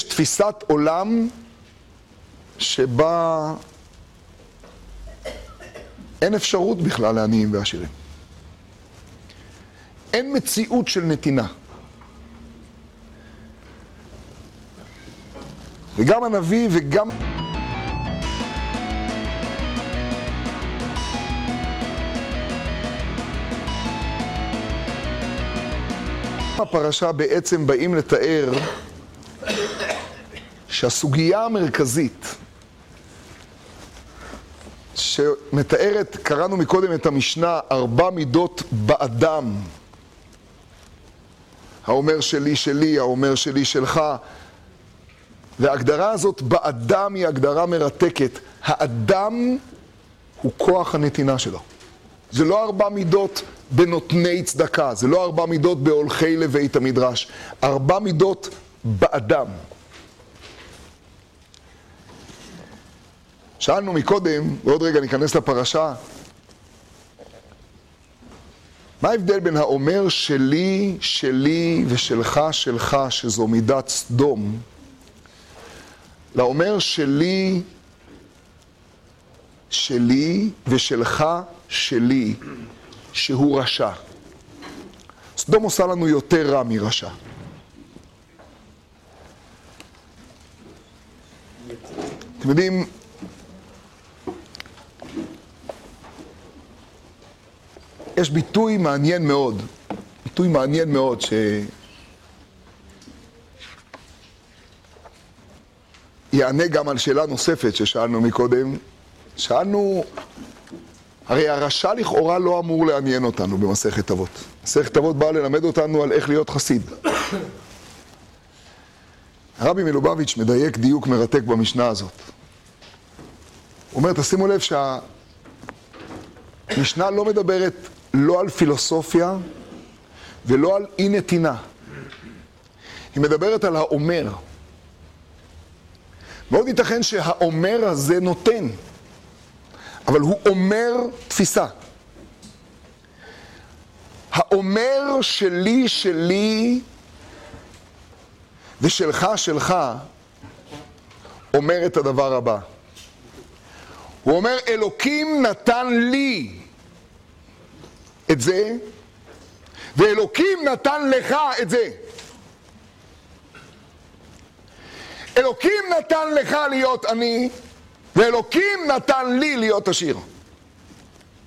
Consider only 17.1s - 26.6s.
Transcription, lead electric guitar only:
17.39 B5
17.55 A5
17.74 G5
17.89 A5
18.07 E5
18.26 B5
18.43 A5
18.78 F#5
18.93 F#5
19.11 E5
19.29 E5
19.46 C#5
19.63 D#5
19.81 C#5
19.96 D#5
20.97 B5
21.13 G#5
21.48 F#5
21.84 E5
22.03 E5
22.17 C#5
22.34 D#5
22.52 C#5
22.69 D#5
23.68 B5
23.85 A5
24.20 F#5
24.53 E5
24.71 E5
24.87 C#5
25.04 D#5
25.23 C#5
25.40 D#5
26.40 B5

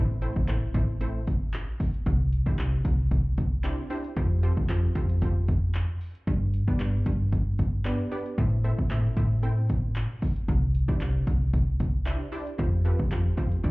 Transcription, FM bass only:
Already playing: A1
0.48 A1
0.74 A1
2.06 C2
2.59 C2
2.85 C2
4.17 F2
4.69 F2
4.95 F2
6.27 G2
6.80 G2
7.06 G2
8.38 A2
8.91 A2
9.17 A2
10.48 C2
11.01 C2
11.27 C2
12.59 F2
13.12 F2
13.38 F2
13.64 D2

